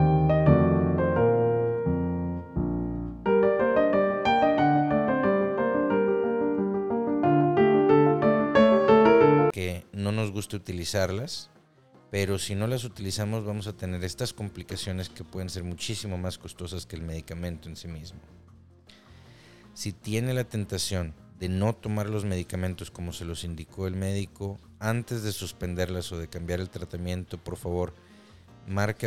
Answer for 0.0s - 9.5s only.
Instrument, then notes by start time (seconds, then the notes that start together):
grand piano
Already playing: D#2 D#3 C4 G4 G5
0.29 D#5
0.46 F2 D#3 A3 F#4 D5
0.98 C5
1.16 A#2 A#3 F4 A#4
1.86 F2
2.56 A#1
3.26 G3 A#4
3.43 G4 D5
3.59 A#3 C5
3.76 D4 D#5
3.93 G3 D5
4.10 G4
4.25 A#3 G5
4.42 D4 D#5
4.58 D3 F#5
4.75 D4
4.91 A3 D5
5.08 C4 C5
5.23 G3 D5
5.41 G4
5.58 A#3 C5
5.74 D4
5.90 G3 A#4
6.08 G4
6.24 A#3
6.41 D4
6.58 G3
6.74 G4
6.90 A#3
7.07 D4
7.23 D3 F4
7.41 F4
7.57 A3 G4
7.74 D4
7.89 D3 A4
8.06 F4
8.22 A3 D5
8.39 D4
8.55 A3 C#5
8.72 G4
8.88 A3 A4
9.05 E4 A#4
9.21 D3 A4
9.39 F4